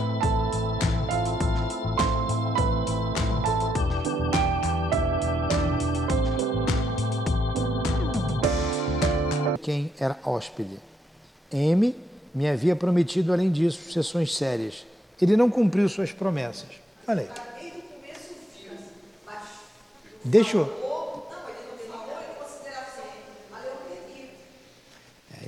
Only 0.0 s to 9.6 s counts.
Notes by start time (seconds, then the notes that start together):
Already playing: A2 E3 A3 C4 E4 B4 B5
0.21 A1 A4 A5, kick, open hi-hat
0.52 A1, open hi-hat
0.81 A1, kick, snare, clap, open hi-hat
0.96 floor tom
1.09 A1 F4 F5, open hi-hat
1.25 open hi-hat
1.40 A1, kick, open hi-hat
1.55 snare
1.70 open hi-hat
1.84 A1
1.98 A1 E3 A3 C4 C5 C6, kick, snare, clap, open hi-hat
2.29 A2, open hi-hat
2.55 A1 B4 B5, kick, open hi-hat
2.87 A1, open hi-hat
3.16 A1, kick, snare, clap, open hi-hat
3.31 floor tom
3.44 A1 A4 A5, open hi-hat
3.60 open hi-hat
3.75 E1 E3 D4 G4, kick, open hi-hat
3.90 snare
4.04 D3 G3 B3, open hi-hat
4.19 E1
4.33 E1 G4 G5, kick, snare, clap, open hi-hat
4.63 E2, clap, open hi-hat
4.92 E1 D3 G3 B3 E4 E5, kick, open hi-hat
5.22 E1, open hi-hat
5.50 E1 D4 D5, kick, snare, clap, open hi-hat
5.65 floor tom
5.80 E1, open hi-hat
5.95 open hi-hat
6.08 A1 A3 C4 C5, kick, open hi-hat
6.25 snare
6.37 C3 G3 B4, open hi-hat
6.54 A1
6.68 A1, kick, snare, clap, open hi-hat
6.98 A2, open hi-hat
7.12 open hi-hat
7.26 A1, kick, open hi-hat
7.55 A1 C3 G3 B3, open hi-hat
7.85 A1, kick, snare, clap, open hi-hat
8.00 high tom
8.14 A1, mid tom, open hi-hat
8.29 floor tom, open hi-hat
8.42 D2 D3 C4 F4 A4 D5, kick, open hi-hat, crash
8.58 snare
8.73 open hi-hat
8.88 D2
9.01 D2 C4 F4 A4 D5, kick, snare, clap, open hi-hat
9.31 D3, clap, open hi-hat
9.45 C4 F4 A4 D5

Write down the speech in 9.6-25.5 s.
quem era hóspede. M me havia prometido, além disso, sessões sérias. Ele não cumpriu suas promessas. Olha Deixou. A